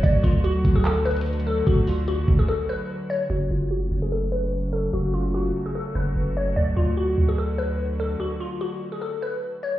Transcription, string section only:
\new Staff \with { instrumentName = "String section" } { \clef bass \time 4/4 \key fis \minor \tempo 4 = 147 << { <fis a fis'>1~ | <fis a fis'>1 | <fis a fis'>1~ | <fis a fis'>1~ |
<fis a fis'>1~ | <fis a fis'>1 | } \\ { d1~ | d1 | cis1~ | cis1 |
d1~ | d1 | } >> }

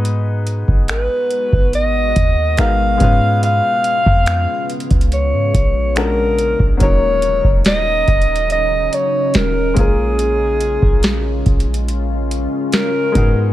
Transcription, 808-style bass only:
\new Staff \with { instrumentName = "808-style bass" } { \clef bass \time 4/4 \key ees \minor \tempo 4 = 71 aes,8. aes,,8 r8 aes,,8. ees,8 aes,,8 aes,8~ | aes,16 r8 f,8 r8 des,8 aes,16 bes,,4~ bes,,16 bes,,16 | ees,,8. ees,,8. ees,,4 r8 ees,,8 bes,,8~ | bes,,8. bes,,8. bes,,4~ bes,,16 r8. aes,8 | }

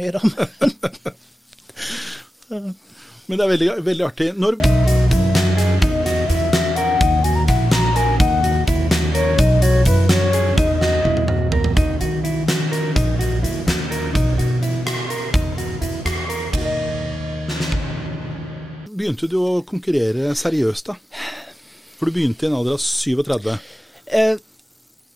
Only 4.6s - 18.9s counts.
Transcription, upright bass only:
\new Staff \with { instrumentName = "Upright bass" } { \clef bass \time 5/8 \key ees \phrygian \tempo 4 = 126 b,,4 fis,4. | e,4 e,4. | ees,4 bes,,4. | ees,4 ees,4. |
b,,4 fis,4. | e,4 e,4. | ees,8 ees2 | bes,,4 ees,8 ees,4 |
b,,8 b,2 | e,4 e,8 e,4 | ees,2~ ees,8~ | ees,2~ ees,8 | }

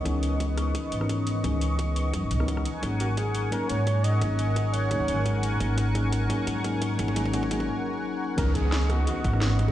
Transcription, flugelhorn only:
\new Staff \with { instrumentName = "Flugelhorn" } { \time 4/4 \key cis \dorian \tempo 4 = 173 r1 | r1 | r8 fis'8 gis'4 ais'8 cis''4 dis''8~ | dis''4. cis''2 r8 |
r1 | r1 | ais'8 gis'4 fis'8 fis'2 | }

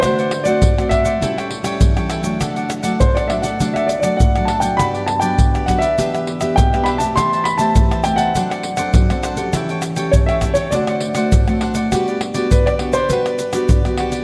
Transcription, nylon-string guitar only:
\new Staff \with { instrumentName = "Nylon-string guitar" } { \time 4/4 \key d \mixolydian \tempo 4 = 101 << { <a c' fis'>8 r16 <a c' fis'>8 <a c' fis'>8. <g cis' e'>8 r16 <g cis' e'>8 <g cis' e'>8 <fis a d'>16~ | <fis a d'>8. <fis a d'>8. <fis a d'>16 r16 <fis a d'>8 r16 <fis a d'>8 <fis a d'>8 <fis b d'>16~ | <fis b d'>8. <fis b d'>8. <fis b d'>16 r16 <b d' g'>8. <b d' g'>8 <b d' g'>8 <a c' g'>16~ | <a c' g'>8. <a c' g'>8. <a c' g'>8 <c' d' a'>8 r16 <c' d' a'>8 <c' d' a'>8 <cis' g' a'>16~ |
<cis' g' a'>8. <cis' g' a'>8. <cis' g' a'>8 <a c' fis'>8. <a c' fis'>8 <a c' fis'>8. | <b d' fis'>8. <b d' fis'>8. <b d' fis'>16 r16 <b d' fis'>8 r16 <b d' fis'>8 <b d' fis'>8. | } \\ { d4 a,4 a,4 e4 | d4 a,4 d4 a,4 | g,4 d4 e4 r4 | e4 e4 fis4 fis4 |
e4 e4 d4 a,4 | g4 d4 g4 d4 | } >> }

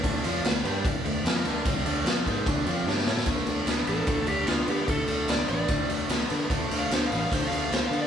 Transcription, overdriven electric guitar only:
\new Staff \with { instrumentName = "Overdriven electric guitar" } { \time 4/4 \key d \minor \tempo 4 = 148 <d a d'>8 <f c' f'>8 <d a>8 <g d' g'>8 r8 <d a>8 <f c' f'>8 <d a d'>8 | <c g c'>8 <d a d'>8 <f c' f'>8 <gis ees' gis'>8 <d a d'>8 <f c' f'>8 <g d' g'>8 <a e' a'>8 | <d a>4 <d b>8 <d b>8 <d a>4 <d b>8 <d b>8 | <d a>4 <d b>8 <d b>8 <d a>4 <d b>8 <d b>8 |
<d a>4 <d b>8 <d b>8 <d a>4 <d b>8 <d b>8 | }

